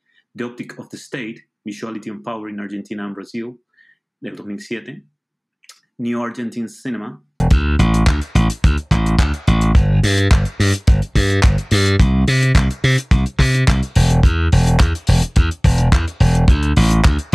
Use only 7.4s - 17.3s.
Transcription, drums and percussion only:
7.51 kick, closed hi-hat
7.79 closed hi-hat
7.94 closed hi-hat
8.07 kick, clap, closed hi-hat
8.22 closed hi-hat
8.35 closed hi-hat
8.50 closed hi-hat
8.64 kick, closed hi-hat
8.78 closed hi-hat
8.91 kick, clap, closed hi-hat
9.06 closed hi-hat
9.19 kick, clap, closed hi-hat
9.34 closed hi-hat
9.47 closed hi-hat
9.61 closed hi-hat
9.75 kick, closed hi-hat
10.04 open hi-hat
10.17 closed hi-hat
10.31 kick, clap, closed hi-hat
10.45 closed hi-hat
10.60 open hi-hat
10.74 closed hi-hat
10.87 kick, closed hi-hat
11.02 closed hi-hat
11.16 kick, open hi-hat
11.30 closed hi-hat
11.43 kick, clap, closed hi-hat
11.58 closed hi-hat
11.71 open hi-hat
11.86 closed hi-hat
12.00 kick, closed hi-hat
12.28 open hi-hat
12.43 closed hi-hat
12.55 kick, clap, closed hi-hat
12.71 closed hi-hat
12.84 open hi-hat
12.98 closed hi-hat
13.11 kick, closed hi-hat
13.26 closed hi-hat
13.39 kick, clap, open hi-hat
13.54 closed hi-hat
13.68 kick, clap, closed hi-hat
13.83 closed hi-hat
13.96 open hi-hat
14.10 closed hi-hat
14.23 kick, closed hi-hat
14.52 open hi-hat
14.67 closed hi-hat
14.80 kick, clap, closed hi-hat
14.95 closed hi-hat
15.07 open hi-hat
15.22 closed hi-hat
15.36 kick, closed hi-hat
15.51 closed hi-hat
15.64 kick, open hi-hat
15.78 closed hi-hat
15.92 kick, clap, closed hi-hat
16.08 closed hi-hat
16.21 open hi-hat
16.35 closed hi-hat
16.48 kick, closed hi-hat
16.63 closed hi-hat
16.76 open hi-hat
16.90 closed hi-hat
17.04 kick, clap, closed hi-hat
17.19 closed hi-hat

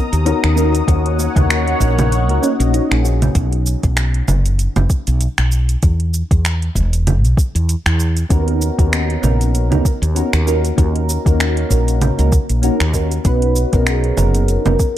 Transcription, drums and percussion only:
0.13 closed hi-hat, shaker
0.26 closed hi-hat, shaker
0.44 finger snap, closed hi-hat
0.57 shaker
0.75 closed hi-hat, shaker
0.88 kick, closed hi-hat, shaker
1.06 closed hi-hat
1.19 shaker
1.36 kick, closed hi-hat, low conga, shaker
1.50 finger snap, closed hi-hat, shaker
1.68 closed hi-hat
1.80 kick, shaker
1.99 closed hi-hat, low conga, shaker
2.12 closed hi-hat, shaker
2.29 closed hi-hat
2.43 shaker
2.60 closed hi-hat, shaker
2.74 closed hi-hat, shaker
2.92 finger snap, closed hi-hat
3.05 shaker
3.22 closed hi-hat, low conga, shaker
3.35 kick, closed hi-hat, shaker
3.53 closed hi-hat
3.66 shaker
3.83 kick, closed hi-hat, shaker
3.97 finger snap, closed hi-hat, shaker
4.14 closed hi-hat
4.28 low conga, shaker
4.46 closed hi-hat, shaker
4.59 closed hi-hat, shaker
4.76 closed hi-hat, low conga, shaker
4.90 kick, shaker
5.07 closed hi-hat, shaker
5.21 closed hi-hat, shaker
5.38 finger snap, closed hi-hat, shaker
5.52 shaker
5.69 closed hi-hat, shaker
5.83 kick, closed hi-hat, shaker
6.00 closed hi-hat
6.14 shaker
6.31 kick, closed hi-hat, shaker
6.45 finger snap, closed hi-hat, shaker
6.62 closed hi-hat
6.75 kick, shaker
6.93 closed hi-hat, shaker
7.07 closed hi-hat, low conga, shaker
7.25 closed hi-hat, shaker
7.37 kick, shaker
7.56 closed hi-hat, shaker
7.69 closed hi-hat, shaker
7.86 finger snap, closed hi-hat, shaker
8.00 shaker
8.17 closed hi-hat, shaker
8.30 kick, closed hi-hat, shaker
8.48 closed hi-hat
8.62 shaker
8.79 kick, closed hi-hat, shaker
8.93 finger snap, closed hi-hat, shaker
9.10 closed hi-hat
9.23 low conga, shaker
9.41 closed hi-hat, shaker
9.55 closed hi-hat, shaker
9.72 closed hi-hat, low conga, shaker
9.85 kick, shaker
10.03 closed hi-hat, shaker
10.16 closed hi-hat, shaker
10.33 finger snap, closed hi-hat, shaker
10.47 shaker
10.65 closed hi-hat, shaker
10.78 kick, closed hi-hat, shaker
10.96 closed hi-hat
11.09 shaker
11.26 kick, closed hi-hat, shaker
11.40 finger snap, closed hi-hat, shaker
11.57 closed hi-hat
11.71 kick, shaker
11.88 closed hi-hat, shaker
12.01 closed hi-hat, low conga, shaker
12.19 closed hi-hat, shaker
12.32 kick, shaker
12.49 closed hi-hat, shaker
12.63 closed hi-hat, shaker
12.80 finger snap, closed hi-hat, shaker
12.94 kick, shaker
13.12 closed hi-hat, shaker
13.25 kick, closed hi-hat, shaker
13.42 closed hi-hat
13.56 shaker
13.73 kick, closed hi-hat, shaker
13.87 finger snap, closed hi-hat, shaker
14.04 closed hi-hat
14.17 low conga, shaker
14.35 closed hi-hat, shaker
14.48 closed hi-hat, shaker
14.66 closed hi-hat, low conga, shaker
14.79 kick, shaker

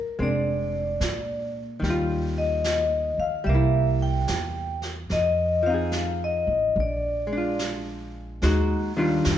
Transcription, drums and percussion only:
0.19 brush sweep
1.01 snare, hi-hat pedal
1.83 brush sweep, snare
2.64 snare, hi-hat pedal
3.46 brush sweep
4.28 snare, hi-hat pedal
4.82 snare
5.09 brush sweep, snare
5.92 snare, hi-hat pedal
6.75 brush sweep
7.59 snare, hi-hat pedal
8.42 brush sweep, snare
9.25 snare, hi-hat pedal

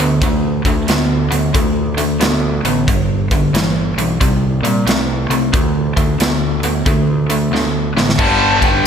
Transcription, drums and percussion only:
0.22 kick, closed hi-hat
0.65 kick, closed hi-hat
0.88 snare, closed hi-hat
1.32 closed hi-hat
1.55 kick, closed hi-hat
1.98 closed hi-hat
2.21 snare, closed hi-hat
2.65 closed hi-hat
2.88 kick, closed hi-hat
3.31 kick, closed hi-hat
3.55 snare, closed hi-hat
3.98 closed hi-hat
4.21 kick, closed hi-hat
4.65 closed hi-hat
4.88 snare, closed hi-hat
5.31 closed hi-hat
5.54 kick, closed hi-hat
5.97 kick, closed hi-hat
6.20 snare, closed hi-hat
6.63 closed hi-hat
6.86 kick, closed hi-hat
7.30 closed hi-hat
7.55 snare
7.97 snare
8.09 snare
8.19 kick, crash
8.62 kick, ride

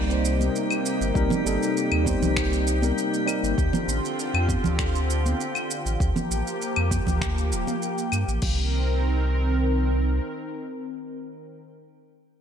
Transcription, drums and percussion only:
0.10 shaker
0.25 shaker
0.41 high conga, shaker
0.56 shaker
0.71 claves, shaker
0.86 shaker
1.02 shaker
1.15 kick, shaker
1.30 high conga, low conga, shaker
1.47 shaker
1.63 shaker
1.77 shaker
1.92 claves
2.06 kick, high conga, shaker
2.23 low conga, shaker
2.37 finger snap, kick, shaker
2.53 shaker
2.67 shaker
2.82 high conga, shaker
2.98 shaker
3.14 shaker
3.28 claves, shaker
3.44 shaker
3.58 kick, shaker
3.73 high conga, low conga, shaker
3.89 shaker
4.05 shaker
4.19 shaker
4.35 claves
4.49 kick, high conga, shaker
4.64 low conga, shaker
4.79 finger snap, kick, shaker
4.96 shaker
5.10 shaker
5.26 high conga, shaker
5.41 shaker
5.55 claves, shaker
5.71 shaker
5.86 shaker
6.00 kick, shaker
6.16 high conga, low conga, shaker
6.31 shaker
6.48 shaker
6.62 shaker
6.76 claves
6.91 kick, high conga, shaker
7.07 kick, low conga, shaker
7.21 finger snap, kick, shaker
7.38 shaker
7.52 shaker
7.67 high conga, shaker
7.82 shaker
7.98 shaker
8.12 claves, shaker
8.29 shaker
8.42 kick, crash

